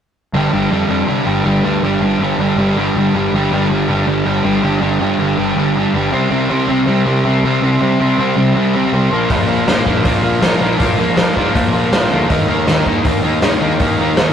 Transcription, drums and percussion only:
9.30 kick loud
9.30 open hi-hat soft
9.68 snare loud
9.68 open hi-hat medium
9.86 kick medium
10.05 kick loud
10.05 open hi-hat medium
10.42 snare loud
10.42 open hi-hat medium
10.80 kick loud
10.80 open hi-hat medium
11.17 snare loud
11.17 open hi-hat medium
11.37 kick medium
11.55 kick loud
11.55 open hi-hat medium
11.92 snare loud
11.92 open hi-hat medium
12.30 kick loud
12.30 open hi-hat soft
12.67 snare loud
12.67 open hi-hat soft
12.86 kick medium
13.05 kick loud
13.05 open hi-hat medium
13.42 snare loud
13.42 open hi-hat medium
13.80 kick loud
13.80 open hi-hat soft
14.17 snare loud
14.17 open hi-hat medium

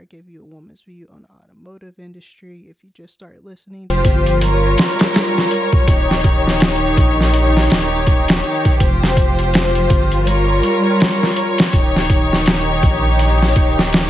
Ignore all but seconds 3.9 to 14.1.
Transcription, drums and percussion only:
3.90 closed hi-hat soft
4.05 kick medium
4.05 closed hi-hat medium
4.26 closed hi-hat soft
4.41 closed hi-hat loud
4.78 snare medium
4.78 closed hi-hat medium
4.99 snare loud
4.99 closed hi-hat medium
5.14 snare loud
5.14 closed hi-hat medium
5.38 snare soft
5.51 closed hi-hat medium
5.73 kick loud
5.88 kick loud
5.88 closed hi-hat medium
6.11 snare soft
6.24 kick loud
6.24 closed hi-hat medium
6.47 snare soft
6.60 snare loud
6.60 closed hi-hat medium
6.97 kick loud
6.97 closed hi-hat medium
7.21 snare soft
7.34 closed hi-hat medium
7.57 snare medium
7.70 snare loud
7.70 closed hi-hat medium
8.07 kick medium
8.07 closed hi-hat medium
8.28 snare loud
8.28 closed hi-hat medium
8.65 kick medium
8.65 closed hi-hat medium
8.80 kick loud
8.80 closed hi-hat medium
9.03 snare medium
9.17 kick medium
9.17 closed hi-hat medium
9.39 closed hi-hat soft
9.54 snare loud
9.54 closed hi-hat medium
9.75 closed hi-hat soft
9.90 kick loud
9.90 closed hi-hat medium
10.12 closed hi-hat soft
10.27 closed hi-hat medium
10.63 closed hi-hat medium
11.00 snare loud
11.00 closed hi-hat medium
11.23 snare soft
11.37 closed hi-hat medium
11.58 snare loud
11.58 closed hi-hat medium
11.73 kick loud
11.73 closed hi-hat medium
11.96 snare soft
12.10 kick medium
12.10 closed hi-hat medium
12.33 snare soft
12.46 snare loud
12.46 closed hi-hat medium
12.83 kick loud
12.83 closed hi-hat medium
13.19 closed hi-hat medium
13.42 snare soft
13.56 kick medium
13.56 closed hi-hat medium
13.79 snare medium
13.92 snare loud
13.92 closed hi-hat medium

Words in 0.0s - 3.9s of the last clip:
give you a woman's view on the automotive industry. If you just started listening,